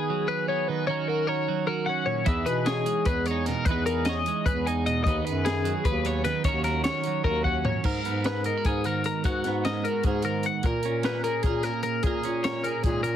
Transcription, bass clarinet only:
2.27 E2
2.47 B2
3.06 E2
3.66 E2
4.46 E2
5.07 D#2
5.27 F#2
5.86 D#2
6.45 D#2
7.25 D#2
7.84 G#2
8.05 G#2
8.65 G#2
9.26 G#2
9.45 G#2
10.05 G#2
10.64 A#2
10.85 A#2
11.44 A#2
12.04 A#2
12.25 A#2
12.85 A#2

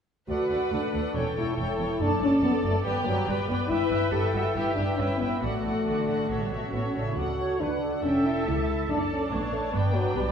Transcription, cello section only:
0.28 D2
0.50 D2
0.72 D2
0.94 D2
1.15 E2
1.37 E2
1.57 E2
1.79 E2
1.99 F#2
2.21 F#2
2.41 F#2
2.63 F#2
2.84 G2
3.05 G2
3.26 G2
3.48 G2
3.70 G2
3.91 G2
4.12 G2
4.34 G2
4.55 G2
4.78 G2
4.99 G2
5.20 G2
5.42 A2
5.64 A2
5.86 D3
6.29 B2
6.73 A2
6.95 C#3
7.16 D2
7.60 D3
8.04 E2
8.46 C#2
8.89 F#2
9.31 A2
9.73 G2
10.16 B2

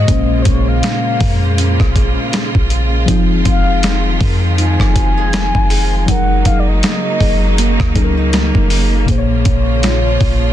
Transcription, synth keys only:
Already playing: G#3
0.06 A#2 G#3 C#4
0.11 C5
3.06 F3 C4 D#4
3.11 G#4
6.06 F#3 D#4 G#4
6.12 A#4
7.95 F#3 D#4 G#4 A4
8.04 A#4
9.06 A#2 A#3 G#4
9.11 C5
9.18 C#5

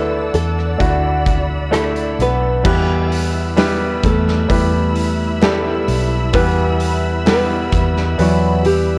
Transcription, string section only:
Already playing: D5 F#5 A5 E6
0.80 B5
2.64 E4 E5 B5 E6

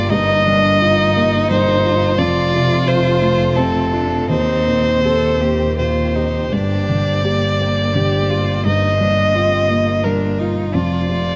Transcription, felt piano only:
Already playing: D3 A#3 G4
0.11 G2
0.47 G3
0.81 F4
1.16 A#3
1.51 G3
1.85 F4
2.18 F2
2.53 C3
2.87 F4
3.22 A3
3.57 C3
3.93 F4
4.29 D#2
4.67 A#2
5.04 G4
5.41 A#3
5.78 A#2
6.16 G4
6.52 G2
6.89 D3
7.25 G4
7.60 A#3
7.95 D3
8.30 G4
8.65 G2
9.01 G3
9.35 F4
9.70 A#3
10.05 G3
10.40 F4
10.74 F2
11.09 C3

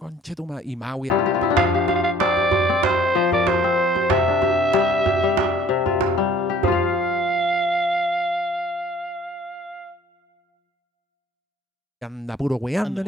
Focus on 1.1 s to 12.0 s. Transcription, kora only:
Already playing: C3 G4 A4 A#4 C5
1.11 G3 E4
1.19 F4
1.26 G4
1.34 F4
1.43 E4
1.50 D4
1.57 F3
1.74 G4
1.89 C5
2.21 C4 C5
2.52 C5
2.69 C4
3.15 F3
3.32 A#4
3.64 C4
3.96 C5
4.11 C3
4.28 D4
4.43 G4
4.74 G3 G4
5.06 G4
5.23 G3
5.69 C3
5.86 F4
6.18 G3
6.50 G4
6.64 F3 F4
6.72 F5

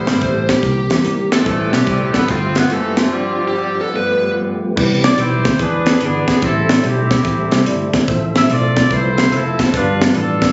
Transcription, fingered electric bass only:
0.08 G1
0.22 A1
0.63 C2
0.90 E2
1.05 G#1
1.46 A1
1.73 B1
1.87 C2
2.14 A1
2.28 G1
2.69 F#1
4.77 C2
5.18 B1
5.45 D2
5.59 E2
6.01 G1
6.28 G#1
6.42 A1
6.84 B1
7.25 A1
7.52 C2
7.66 G1
7.93 G#1
8.08 A1
8.49 B1
8.91 C2
9.31 F1
9.59 F#1
9.74 G1
10.14 A1

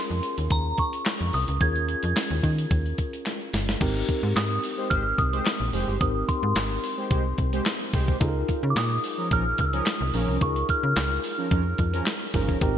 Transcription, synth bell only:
Already playing: C6
0.52 A#5
0.79 C#6
1.34 D#6
1.61 G#6
4.36 D#6
4.90 F6
5.18 D#6
6.01 D#6
6.28 C6
8.70 D6
8.78 D#6
9.33 F6
9.61 D#6
10.42 C#6
10.70 F6

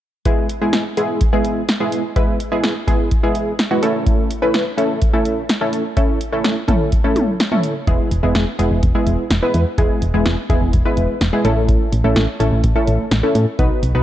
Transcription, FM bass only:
7.87 E1
8.11 E1
8.23 E1
8.35 E1
8.59 E1
8.71 E1
8.83 E1
9.07 E1
9.30 E1
9.54 E2
9.78 E1
10.02 E1
10.14 E1
10.26 E1
10.50 E1
10.62 E1
10.74 E1
10.97 E1
11.21 E1
11.45 A1
11.92 A1
12.04 A1
12.16 A1
12.40 A1
12.52 A1
12.64 A1
12.87 A1
13.11 A1
13.35 A2
13.59 B1
13.83 B1
13.95 B1

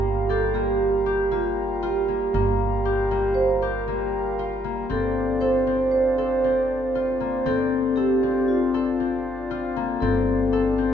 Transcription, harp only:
Already playing: A#3 F4 G4
0.30 G4
0.55 A#3
1.06 G4
1.31 A#3
1.83 F4
2.08 A#3
2.34 A#3
2.85 G4
3.11 A#3
3.62 G4
3.88 A#3
4.39 F4
4.64 A#3
4.90 C4
5.41 A4
5.67 C4
6.18 A4
6.44 C4
6.95 F4
7.20 A#3
7.46 C4
7.97 A4
8.23 C4
8.74 A4
9.00 C4
9.51 F4
9.76 A#3
10.02 C4
10.53 A4
10.78 C4

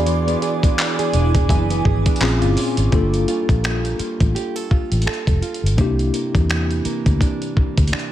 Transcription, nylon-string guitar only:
Already playing: G#4
0.06 E3
0.27 B3
0.42 G#4
0.63 D4
0.78 B3
0.99 G#4
1.14 D4
1.35 G#4
1.49 E3
1.70 B3
1.85 G#4
2.06 D4
2.21 A#2
2.41 F4
2.57 C#4
2.77 F4
2.92 G3
3.28 F4
3.64 A#3
3.99 F4
4.35 G4
4.56 A4
4.71 F4
5.06 A4
5.42 F4
5.78 C3
6.14 A#3
6.49 E3
6.85 A#3
7.21 D4
7.57 A#3
7.92 D4

